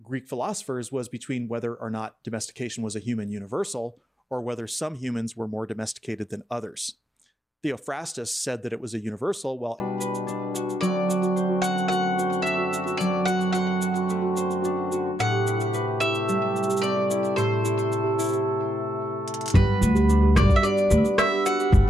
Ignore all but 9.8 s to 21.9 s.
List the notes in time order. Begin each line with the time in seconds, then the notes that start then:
Already playing: B2 G3 D4 E4 F#4 B4
10.00 B4, cabasa
10.15 cabasa
10.27 D4, cabasa
10.54 F#4, cabasa
10.70 cabasa
10.81 F#2 D3 F#3 C4 F#4 D5, cabasa
11.09 F#4, cabasa
11.22 F#4, cabasa
11.36 C5, cabasa
11.49 F#4
11.62 F#4 F#5, cabasa
11.78 cabasa
11.88 A3 F#4 F#5, cabasa
12.17 F#4 C5, cabasa
12.33 cabasa
12.42 D4 E5
12.46 cabasa
12.58 F#4
12.72 F#4, cabasa
12.86 F#4, cabasa
12.97 F#3 D5, cabasa
13.25 F#4 F#5, cabasa
13.41 cabasa
13.53 F#4 C5 F#5, cabasa
13.82 F#4, cabasa
13.95 F#4, cabasa
14.10 A3, cabasa
14.22 F#4
14.37 C5, cabasa
14.51 cabasa
14.62 D4 F#4, cabasa
14.91 F#4, cabasa
15.19 A2 C3 A3 G4 F#5, cabasa
15.32 G4
15.47 E4, cabasa
15.59 G4, cabasa
15.74 B4, cabasa
16.00 E4 G4 E5, cabasa
16.15 cabasa
16.28 G3 G4, cabasa
16.56 cabasa
16.63 cabasa
16.68 G4, cabasa
16.77 cabasa
16.82 C4 D5, cabasa
16.95 G4
17.10 E4, cabasa
17.25 cabasa
17.36 A2 G4 A4 C5, cabasa
17.62 E4 G4, cabasa
17.79 cabasa
17.92 cabasa
18.04 G4
18.18 E4, cabasa
18.21 cabasa
18.28 G4, cabasa
18.30 cabasa
18.33 cabasa
19.28 closed hi-hat
19.34 closed hi-hat
19.41 closed hi-hat
19.46 closed hi-hat
19.48 closed hi-hat
19.50 G4, closed hi-hat
19.54 G1 G3 B3 B4, kick, cabasa
19.81 D2 F#4, cabasa
19.95 G4, cabasa
20.09 D4, cabasa
20.22 G4
20.35 G1 F#4 D5, kick, cross-stick, cabasa
20.50 kick, cabasa
20.56 E5
20.63 D4 G4 D5, cabasa
20.78 cabasa
20.90 D2 G4 B4, cabasa
21.05 cabasa
21.18 D4 E5, cross-stick, cabasa
21.32 G4
21.45 F#4 F#5, cabasa
21.60 G4, cabasa
21.72 G1 G3, kick, cabasa